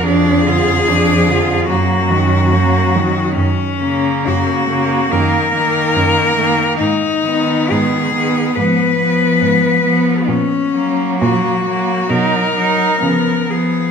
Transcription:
<<
  \new Staff \with { instrumentName = "Cello" } { \time 4/4 \key fis \major \tempo 4 = 70 aes'2 fis'2 | cis'4 fis'4 ais'2 | dis'4 gis'4 ces''2 | cis'4 fis'4 ais'4. gis'8 | }
  \new Staff \with { instrumentName = "Cello" } { \time 4/4 \key fis \major d'8 f'8 d'8 f'8 ais8 fis8 ais8 fis8 | r8 ais4 ais8 ais8 ais4 ais8 | r8 b4 b8 ces'8 ces'4 ces'8 | r8 ais4 ais8 dis'8 dis'8 b8 b8 | }
  \new Staff \with { instrumentName = "Cello" } { \clef bass \time 4/4 \key fis \major f8 d8 f8 d8 fis8 dis8 fis8 dis8 | r8 cis4 cis8 dis8 dis4 dis8 | r8 dis4 dis8 f8 f4 f8 | r8 fis4 fis8 fis8 fis8 eis8 eis8 | }
  \new Staff \with { instrumentName = "Cello" } { \clef bass \time 4/4 \key fis \major f,2 fis,2 | fis,4 fis,4 fis,4 fis,4 | gis,4 gis,4 aes,4 aes,4 | ais,4 ais,4 b,4 cis4 | }
>>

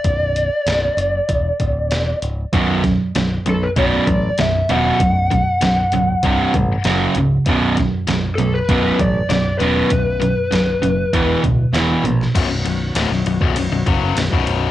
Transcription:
<<
  \new Staff \with { instrumentName = "Lead electric guitar" } { \time 4/4 \key b \minor \tempo 4 = 98 d''2.~ d''8 r8 | r4. a'16 b'16 d''4 e''8 fis''8~ | fis''2.~ fis''8 r8 | r4. a'16 b'8. d''8 d''8 b'8~ |
b'2~ b'8 r4. | r1 | }
  \new Staff \with { instrumentName = "Tonewheel organ" } { \time 4/4 \key b \minor r1 | r1 | r1 | r1 |
r1 | <b fis' cis''>1 | }
  \new Staff \with { instrumentName = "Distorted electric guitar" } { \clef bass \time 4/4 \key b \minor r1 | <b,, fis, b,>8 <b,, fis,>8 <b,, fis,>8 <b,, fis,>8 <b,, fis, b,>8 <b,, fis,>8 <b,, fis,>8 <b,, fis, b,>8 | <b,, fis,>8 <b,, fis,>8 <b,, fis,>8 <b,, fis,>8 <c, g, c>8 <c, g,>8 <fis, cis fis>8 <fis, cis>8 | <b,, fis, b,>8 <b,, fis,>8 <b,, fis,>8 <b,, fis,>8 <b,, fis, b,>8 <b,, fis,>8 <b,, fis,>8 <b,, fis, b,>8 |
<b,, fis,>8 <b,, fis,>8 <b,, fis,>8 <b,, fis,>8 <e, b, e>8 <e, b,>8 <e, b, e>8 <e, b,>8 | <b,, fis,>16 <b,, fis,>16 <b,, fis,>8 <d, a,>16 <b,, fis,>16 <b,, fis,>16 <b,, fis,>16 <b,, fis,>16 <b,, fis,>16 <fis, cis fis>8 <b,, fis,>16 <b,, fis, b,>8. | }
  \new Staff \with { instrumentName = "Overdriven electric guitar" } { \clef bass \time 4/4 \key b \minor r1 | <b,, fis, b,>8 <b,, fis,>8 <b,, fis,>8 <b,, fis,>8 <b,, fis, b,>8 <b,, fis,>8 <b,, fis,>8 <b,, fis, b,>8 | <b,, fis,>8 <b,, fis,>8 <b,, fis,>8 <b,, fis,>8 <c, g, c>8 <c, g,>8 <fis, cis fis>8 <fis, cis>8 | <b,, fis, b,>8 <b,, fis,>8 <b,, fis,>8 <b,, fis,>8 <b,, fis, b,>8 <b,, fis,>8 <b,, fis,>8 <b,, fis, b,>8 |
<b,, fis,>8 <b,, fis,>8 <b,, fis,>8 <b,, fis,>8 <e, b, e>8 <e, b,>8 <e, b, e>8 <e, b,>8 | r1 | }
  \new Staff \with { instrumentName = "Picked electric bass" } { \clef bass \time 4/4 \key b \minor b,,,4 b,,,8 fis,,8 e,,8 d,,8 e,,8 cis,,8 | b,,,4 b,,,8 b,,8 b,,,8 a,,8 b,,,8 e,,8 | b,,,4 b,,,8 cis,,8 c,,8 a,,8 fis,,8 cis,,8 | b,,,4 b,,,8 b,,8 b,,,8 a,,8 b,,,8 e,,8 |
b,,,4 b,,,8 fis,,8 e,,8 d,,8 e,,8 ais,,8 | b,,,16 b,,,16 b,,,8 d,,16 b,,,16 b,,,16 b,,,16 b,,,16 b,,,16 fis,,8 b,,,16 b,,,8. | }
  \new DrumStaff \with { instrumentName = "Drums" } \drummode { \time 4/4 <hh bd>8 hh8 <hh sn>8 hh8 <hh bd>8 <hh bd>8 <hh sn>8 hh8 | <hh bd>8 <hh bd sn>8 <hh sn>8 hh8 <hh bd>8 <hh bd>8 <hh sn>8 hh8 | <hh bd>8 <hh bd>8 <hh sn>8 hh8 <hh bd>8 <hh bd>8 <hh sn>8 hh8 | <hh bd>8 <hh bd sn>8 <hh sn>8 hh8 <hh bd>8 <hh bd>8 <hh sn>8 hh8 |
<hh bd>8 hh8 <hh sn>8 hh8 <hh bd>8 <hh bd>8 <hh sn>8 hh16 sn16 | <cymc bd cymr>8 cymr8 <cymr sn>16 sn16 cymr16 bd16 cymr8 <bd cymr>8 <cymr sn>16 bd16 cymr8 | }
>>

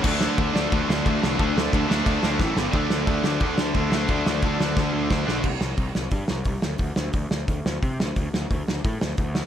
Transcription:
<<
  \new Staff \with { instrumentName = "Distorted electric guitar" } { \time 4/4 \key d \dorian \tempo 4 = 177 <d a d'>8 <d a d'>8 <d a d'>8 <d a d'>8 <d a d'>8 <d a d'>8 <d a d'>8 <d a d'>8 | <d a d'>8 <d a d'>8 <d a d'>8 <d a d'>8 <d a d'>8 <d a d'>8 <a, e a>8 <g, d g>8 | <d a d'>4 <d a d'>8 <d a d'>8 <d a d'>4 <d a d'>8 <d a d'>8 | <d a d'>4 <d a d'>8 <d a d'>8 <d a d'>4 <d a d'>8 <d a d'>8 |
\key d \minor r1 | r1 | r1 | }
  \new Staff \with { instrumentName = "Overdriven electric guitar" } { \time 4/4 \key d \dorian <d a d'>4. <d a d'>2~ <d a d'>8 | <d a d'>4. <d a d'>4. r4 | <d a d'>2.~ <d a d'>8 <d a d'>8 | <d a d'>2.~ <d a d'>8 <d a d'>8 |
\key d \minor r1 | r1 | r1 | }
  \new Staff \with { instrumentName = "Picked electric bass" } { \clef bass \time 4/4 \key d \dorian d,4 d,8 d,8 d,8 d,8 d,8 c,8 | d,8 d,8 d,8 d,8 d,8 d,8 a,,8 g,,8 | d,8 d,8 d,8 d,8 d,8 d,8 d,8 d,8 | d,8 d,8 d,8 d,8 d,8 d,8 d,8 b,,8 |
\key d \minor c,8 c,8 c,8 c,8 g,8 c,8 c,8 d,8 | d,8 d,8 d,8 d,8 d,8 d,8 c8 d,8 | d,8 d,8 d,8 d,8 a,8 d,8 d,4 | }
  \new DrumStaff \with { instrumentName = "Drums" } \drummode { \time 4/4 <cymc bd>8 sn8 <bd cymr>8 sn8 <bd cymr>8 sn8 <bd cymr>8 sn8 | <bd cymr>8 sn8 <bd cymr>8 sn8 <bd cymr>8 sn8 <bd sn>8 sn8 | <cymc bd>8 sn8 <cymc bd>8 sn8 <cymc bd>8 sn8 <cymc bd>8 sn8 | <cymc bd>8 sn8 <cymc bd>8 sn8 <bd sn>4 <bd sn>8 sn8 |
<cymc bd>8 sn8 <hho bd>8 sn8 <hho bd>8 sn8 <hho bd>8 sn8 | <hho bd>8 sn8 <hho bd>8 sn8 <hho bd>8 sn8 <hho bd>8 sn8 | <hho bd>8 sn8 <hho bd>8 sn8 <hho bd>8 sn8 <hho bd>8 sn8 | }
>>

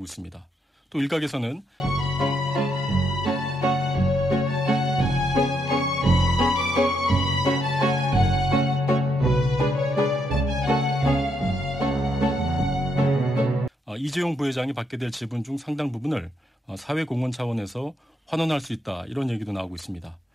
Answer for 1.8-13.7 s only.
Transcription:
<<
  \new Staff \with { instrumentName = "Violin section" } { \time 3/4 \key fis \minor \tempo 4 = 167 cis'''8 b''4. a''8 b''8~ | b''4 a''4 fis''4 | cis''4. a''8 fis''4 | gis''2 cis'''4 |
b''4. d'''8 cis'''4 | b''4. a''8 gis''4 | fis''4. r4. | b'4. cis''8 d''4 |
a''8 gis''8 fis''4 eis''4 | eis''4 fis''2~ | fis''2 r4 | }
  \new Staff \with { instrumentName = "Violin section" } { \time 3/4 \key fis \minor r4 <eis' cis''>4 <eis' cis''>4 | r4 <fis' cis''>4 <fis' cis''>4 | r4 <fis' cis''>4 <fis' cis''>4 | r4 <gis' cis''>4 <gis' cis''>4 |
r4 <gis' cis''>4 <gis' cis''>4 | r4 <fis' cis''>4 <fis' cis''>4 | r4 <fis' cis''>4 <fis' cis''>4 | r4 <gis' b'>4 <gis' b'>4 |
r4 <fis' a'>4 <gis' cis''>4 | r4 <a' cis''>4 <a' cis''>4 | r4 <a' cis''>4 <a' cis''>4 | }
  \new Staff \with { instrumentName = "Harp" } { \time 3/4 \key fis \minor <fis, cis''>8 cis8 eis'8 cis''8 gis'8 eis'8 | fis,8 cis8 fis'8 cis''8 fis'8 cis'8 | fis,8 cis8 fis'8 cis''8 fis'8 cis'8 | eis,8 eis8 cis'8 b'8 cis''8 cis'8 |
eis,8 eis8 cis'8 b'8 cis''8 cis'8 | fis,8 cis8 cis'8 a'4 cis'8 | fis,8 cis8 cis'8 a'8 cis''8 cis'8 | b,8 b8 d'8 gis'8 b'8 d'8 |
cis8 a8 a'8 cis''8 cis8 <cis' gis'>8 | fis,8 cis8 cis'8 a'8 cis'8 a8 | fis,8 cis8 cis'8 a'8 cis'8 a8 | }
  \new Staff \with { instrumentName = "Viola section" } { \time 3/4 \key fis \minor r4 <gis cis'>4 <gis cis'>4 | r4 <a cis'>4 <a cis'>4 | r4 <a cis'>4 <a cis'>4 | r4 <b cis'>4 <b cis'>4 |
r4 <b cis'>4 <b cis'>4 | r4 <a cis'>4 <a cis'>4 | r4 <a cis'>4 <a cis'>4 | r4 <gis d'>4 <gis d'>4 |
r4 <a cis'>4 <b cis'>4 | r4 <a cis'>4 <a cis'>4 | r4 <a cis'>4 <a cis'>4 | }
  \new Staff \with { instrumentName = "Cello section" } { \clef bass \time 3/4 \key fis \minor fis,4 r2 | fis,4 r2 | fis,4 r2 | eis,4 r2 |
eis,4 r2 | fis,4 r2 | fis,4 r2 | b,4 r2 |
cis4 r4 cis4 | fis,4 cis,4. e,8 | fis,4 cis8 b,4. | }
  \new Staff \with { instrumentName = "Double bass section" } { \clef bass \time 3/4 \key fis \minor fis,,4 r2 | fis,,4 r2 | fis,,4 r2 | eis,,4 r2 |
eis,,4 r2 | fis,,4 r2 | fis,,4 r2 | b,,4 r2 |
cis,4 r4 cis,4 | fis,,4 r2 | fis,,4 r2 | }
>>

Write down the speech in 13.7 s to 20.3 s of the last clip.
어, 이재용 부회장이 받게 될 지분 중 상당 부분을 어, 사회공헌 차원에서 환원할 수 있다 이런 얘기도 나오고 있습니다.